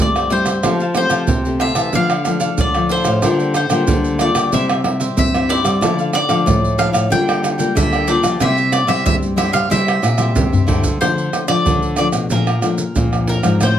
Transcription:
Already playing: C4 E4 G4 C5 E5
0.00 G2 A3 D5
0.15 G4 C5 E5, pandeiro, tamborim, maracas
0.30 G3 C4 E4 G4 C5 E5, pandeiro
0.46 G4 C5 E5, pandeiro, tamborim, maracas
0.63 F3 A3 C4 G4 C5 F5 A5, pandeiro, tamborim, maracas, surdo
0.80 C5 F5 A5, pandeiro, maracas
0.95 A3 C4 G4 C5, muted cavaquinho stroke, pandeiro, tamborim, maracas
1.10 F3 C5 F5 A5, pandeiro, tamborim, maracas
1.27 C3, pandeiro, maracas, surdo
1.45 A3 C4 G4, pandeiro, maracas
1.59 G4 C5 E5 F5 A5, pandeiro, tamborim
1.75 E3 C5 F5 A5, pandeiro, tamborim, maracas
1.93 D3 F3 A3 D4 A4 D5 F5, pandeiro, maracas, surdo
2.10 A4 D5 F5, pandeiro, tamborim, maracas
2.25 F3 A3 D4, muted cavaquinho stroke, pandeiro, tamborim, maracas
2.40 A4 D5 F5, pandeiro, maracas
2.58 A2 D3 D5, pandeiro, maracas, surdo
2.74 F3 A3 D4 A4 D5 F5, pandeiro, tamborim, maracas
2.89 D4 A4 C5 D5 F5, pandeiro
3.05 A2 A4 D5 F5, pandeiro, tamborim, maracas
3.22 D3 G3 A#3 F4 A#4 D5 G5, pandeiro, tamborim, maracas, surdo
3.39 A#4 D5 G5, pandeiro, maracas
3.54 C5, muted cavaquinho stroke, pandeiro, tamborim, maracas
3.70 D3 G3 A#3 F4 A#4 D5 G5, pandeiro, tamborim, maracas
3.87 D3, pandeiro, maracas, surdo
4.04 pandeiro, maracas
4.19 G3 A#3 F4 A#4 D5 G5, pandeiro, tamborim, maracas
4.35 D3 A#4 D5 G5, pandeiro, tamborim, maracas
4.52 C3 G3 C4 E4 G4 C5 E5, pandeiro, maracas, surdo
4.69 G4 C5 E5, pandeiro, tamborim, maracas
4.84 G3 C4 E4, muted cavaquinho stroke, pandeiro, tamborim
5.00 G4 C5 E5, pandeiro, maracas
5.17 G2 C4 E5, pandeiro, maracas, surdo
5.34 G3 C4 E4 G4 C5 E5, pandeiro, tamborim, maracas
5.49 E4 G4 C5 D5 E5, pandeiro
5.64 G3 G4 C5 E5, pandeiro, tamborim, maracas
5.81 D3 F3 A3 E4 A4 D5 F5, pandeiro, tamborim, maracas, surdo
5.99 A4 D5 F5, pandeiro, maracas
6.13 D5, muted cavaquinho stroke, pandeiro, tamborim, maracas
6.29 D3 F3 A3 A4 D5 F5, pandeiro, tamborim, maracas
6.46 A2, pandeiro, maracas, surdo
6.64 pandeiro, maracas
6.78 F3 A3 E4 A4 D5 F5, pandeiro, tamborim, maracas
6.93 A2 A4 D5 F5, pandeiro, tamborim, maracas
7.10 D3 G3 A#3 D4 F4 A#4 D5 G5, pandeiro, maracas, surdo
7.28 A#4 D5 G5, pandeiro, tamborim, maracas
7.43 muted cavaquinho stroke, pandeiro, tamborim, maracas
7.58 G3 A#3 F4 A#4 D5 G5, pandeiro, maracas
7.75 D3 E5, pandeiro, maracas, surdo
7.93 A#4 D5 G5, pandeiro, tamborim, maracas
8.07 G3 A#3 D4 F4 A#4 D5 G5, pandeiro, maracas
8.23 F3 A#4 D5 G5, pandeiro, tamborim, maracas
8.40 C3 G3 C4 E4 G4 C5 E5, pandeiro, tamborim, maracas, surdo
8.57 G4 C5 E5, pandeiro, maracas
8.72 D5, muted cavaquinho stroke, pandeiro, tamborim, maracas
8.87 C3 G3 C4 E4 G4 C5 E5, pandeiro, tamborim, maracas
9.05 G2 G3 E5, pandeiro, maracas, surdo
9.22 pandeiro, maracas
9.36 G3 C4 E4 G4 C5 E5, pandeiro, tamborim, maracas
9.52 G3 G4 C5 E5 F5, pandeiro, tamborim, maracas
9.70 C3 G3 C4 E4 G4 C5 E5, pandeiro, maracas, surdo
9.87 G4 C5 E5, pandeiro, tamborim, maracas
10.02 A#2, muted cavaquinho stroke, pandeiro, tamborim, maracas
10.17 G3 C4 E4 G4 C5 E5, pandeiro, tamborim, maracas
10.35 G2 C3, pandeiro, maracas, surdo
10.52 G4 C5 E5, surdo, pandeiro, maracas
10.67 D3 G3 C4 E4 G4 C5 E5, pandeiro, surdo
10.83 G4 C5 E5, pandeiro, maracas, surdo
11.01 D3 F3 A3 D4 C5, pandeiro, tamborim, maracas, surdo
11.18 pandeiro, maracas
11.33 pandeiro, tamborim, maracas
11.48 D3 F3 A3 D4 D5, pandeiro, tamborim, maracas
11.66 A2 D3, pandeiro, maracas, surdo
11.82 pandeiro, maracas
11.96 F3 A3 D4 D5, pandeiro, tamborim, maracas
12.12 B2, pandeiro, tamborim, maracas
12.30 A#2 F3 A3 D4 A#4, pandeiro, maracas, surdo
12.47 pandeiro, tamborim, maracas
12.62 F3 A3 D4, pandeiro, tamborim, maracas
12.78 pandeiro, maracas
12.96 F2 A#2 F3 D4, pandeiro, maracas, surdo
13.13 pandeiro, tamborim, maracas
13.27 A#4, pandeiro
13.43 G#2 F3 C4 D4, pandeiro, tamborim, maracas
13.61 A2 C5, pandeiro, tamborim, maracas, surdo

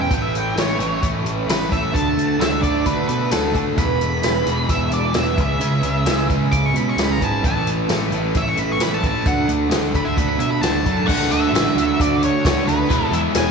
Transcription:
Already playing: E3 G#3 C#4 E4
0.01 G5
0.10 A1 A2 E3 A3 C#4, kick, closed hi-hat
0.14 E4 G5
0.22 E5
0.34 E3 A3 C#4 E4 G5, closed hi-hat
0.56 A1 A2 E3 A3 C#4 E4 C#5, snare, closed hi-hat, tambourine
0.78 A1 A2 E3 A3, closed hi-hat
0.83 C#4 E4
0.91 A3 C#4 E4
1.02 A1 A2 E3 A3, kick, closed hi-hat
1.14 A3 C#4 E4
1.24 A1 E3 A3 C#4 E4, closed hi-hat
1.37 A3 C#4 E4
1.47 A1 A2 E3 A3 C#4 E4 B4, snare, closed hi-hat, tambourine
1.70 A1 A2 E3 A3 C#4 E4 E5, kick, closed hi-hat
1.93 D2 D3 A3 D4 F#4 A5, kick, closed hi-hat
2.16 D2 D3 A3 D4 F#4, closed hi-hat
2.39 D2 D3 A3 D4 F#4 E5, snare, closed hi-hat, tambourine
2.61 D2 D3 A3 D4 F#4 D5, kick, closed hi-hat
2.73 A3 D4 F#4
2.85 D2 D3 A3 D4 B4, kick, closed hi-hat
2.96 A3 D4 F#4
3.06 B2 D3 A3 D4 F#4 B4, closed hi-hat
3.19 A3 D4 F#4
3.29 D2 D3 A3 D4 F#4 A4, snare, closed hi-hat, tambourine
3.52 D2 D3 A3 D4, kick, closed hi-hat
3.56 F#4
3.77 E1 E2 B2 E3 G#3 B3 G#4 B5, kick, closed hi-hat
4.01 E3 G#3 B3 G#4, closed hi-hat
4.23 E1 E2 B2 E3 G#3 B3 G#4, snare, closed hi-hat, tambourine
4.46 E1 E2 B2 E3 G#3, closed hi-hat
4.50 B3 G#4
4.58 E3 G#3 B3 G#4
4.69 E1 E2 B2 E3 E5, kick, closed hi-hat
4.80 E3 G#3 B3 G#4
4.91 E1 E3 G#3 B3 D5, closed hi-hat
4.96 G#4
5.03 E3 G#3 B3 G#4
5.14 E1 E2 B2 E3 G#3 B3 G#4 E5, snare, closed hi-hat, tambourine
5.37 C#2 C#3 E3 G#3, kick, closed hi-hat
5.41 C#4 E4 E5
5.61 C#2 C#3 E3 G#3 C#4 E4, closed hi-hat
5.83 C#2 E3 G#3 C#4, closed hi-hat
5.88 E4
6.06 C#2 C#3 E3 G#3 C#4 E4, snare, closed hi-hat, tambourine
6.29 C#2 C#3 E3 G#3 C#4 E4, kick, closed hi-hat
6.41 G#3 C#4 E4
6.52 C#2 C#3 G#3 C#4 D6, kick, closed hi-hat
6.63 G#3 C#4 E4 C#6
6.73 B2 E3 G#3 B5, closed hi-hat
6.77 C#4 E4
6.85 G#3 C#4 E4
6.89 C#6
6.96 C#2 C#3 E3 G#3 C#4 E4, snare, closed hi-hat, tambourine
7.00 B5
7.12 A#5
7.20 G#1 C#3 E3 G#3 C#4 E4 A5, kick, closed hi-hat
7.44 A1 A2 E3 A3 C#4 E4 A5, kick, closed hi-hat
7.66 E3 A3 C#4 E4, closed hi-hat
7.89 A1 A2 E3 A3 C#4 E4, snare, closed hi-hat, tambourine
8.11 A1 A2 E3 A3 C#4 E4, closed hi-hat
8.22 A3 C#4 E4
8.35 A1 A2 E3 A3 E5, kick, closed hi-hat
8.47 A3 C#4 E4 C#6
8.57 A1 E3 A3 C#4 E4 B5, closed hi-hat
8.69 A3 C#4 E4 C#6
8.79 A1 A2 E3 A3 C#4 E4 B5, snare, closed hi-hat, tambourine
8.94 A5
9.02 A1 A2 E3 A3 C#4 E4, kick, closed hi-hat
9.07 A5
9.24 D2 D3 A3 D4 F#4 F#5, kick, closed hi-hat
9.47 D2 D3 A3 D4 F#4, closed hi-hat
9.69 D2 D3 A3 D4 F#4, snare, closed hi-hat, tambourine
9.94 D2 D3 A3 D4 F#4 B5, kick, closed hi-hat
10.05 A3 D4 F#4 E5
10.17 D2 D3 A3 D4 B5, kick, closed hi-hat
10.29 A3 D4 F#4 B5
10.38 B2 D3 A3 E5, closed hi-hat
10.43 D4 F#4
10.51 D4 F#4 B5
10.55 A3
10.61 D2 D3 A3 D4 A5, snare, closed hi-hat, tambourine
10.65 F#4
10.84 F#2 D3 A3 D4 F#4, kick, closed hi-hat
11.07 D2 D3 A3 D4 F#4 F#5, kick, crash
11.22 snare
11.29 D2 F#4 E5, closed hi-hat
11.33 A3 D4
11.52 A1 D3 A3 D4 F#4, closed hi-hat, tambourine
11.56 snare
11.76 D2 A3 D4 F#4, closed hi-hat
12.00 D2 D5, kick, closed hi-hat
12.23 C#5, closed hi-hat
12.45 D2 D3 A3 D4 F#4 C#5, kick, snare, closed hi-hat, tambourine
12.66 D2 A3 D4 F#4 B4, closed hi-hat
12.89 E1 E3 G#3 B3 E4, kick, closed hi-hat
13.11 E2 G#3 B3 E4 E5, closed hi-hat
13.33 E1 E3 G#3 B3 E4, snare, closed hi-hat, tambourine
13.37 G#5

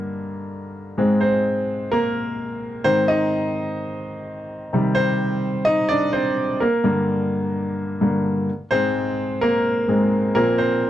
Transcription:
Already playing: G2 D3 A#3 A#4
0.98 G#2 G#3 C4
1.21 C4 C5
1.92 A#3 A#4
2.84 G#2 D#3 C4 C5
3.08 D#4 D#5
4.73 C3 D#3 G3
4.95 C4 C5
5.65 D#4 D#5
5.89 D4 D5
6.13 C4 C5
6.60 A#3 A#4
6.84 G2 D3 A#3
8.01 G2 D3 A#3
8.71 G#2 G#3 C4 C5
9.41 A#3 A#4
9.88 G#2 G#3 C4
10.35 A#2 F3 A#3 C4 A#4
10.58 C4 C5

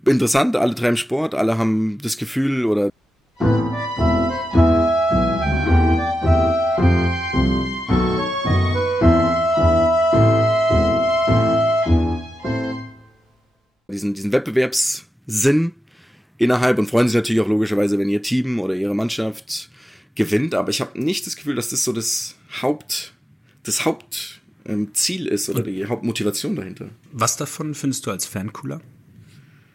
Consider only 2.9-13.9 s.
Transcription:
3.41 A1 A2 E3 B3 C4 A4 B4 B5
3.72 D5
3.98 E1 E2 E3 B3 C4 A4 E5
4.29 C5
4.53 E2 E3 G#3 B3 G#4 E5 G#5
5.11 B1 B2 E3 G#3 B3 G#4
5.38 D2 G5
5.46 C#2
5.52 D2
5.59 D#2
5.66 E2 E3 A3 C4 G4 G5
5.98 D5
6.22 E2 E3 A3 C4 G4 E5
6.77 F2 F3 A3 C4 G4 C6
6.81 G5
7.33 C2 C3 F3 A3 C4 G4
7.89 B1 B2 D#3 A3 B3 F#4 A4 C#6
8.18 C#5
8.45 F#1 F#2 D#3 A3 B3 F#4 D#5
8.74 B4
9.01 E2 E3 A3 C4 A4 E5 C6
9.57 E2 E3 B3 D4 G#4 B5
10.13 A1 A2 E3 A3 C4 A4 C6
10.70 E1 E2 E3 A3 C4 A4
11.27 A1 A2 E3 A3 C4 A4
11.86 E2 E3 B3 D4 G#4 G#5
12.44 A1 C4 E4 A4 C5 C6

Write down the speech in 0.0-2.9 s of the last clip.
interessant. Alle treiben Sport, alle haben das Gefühl oder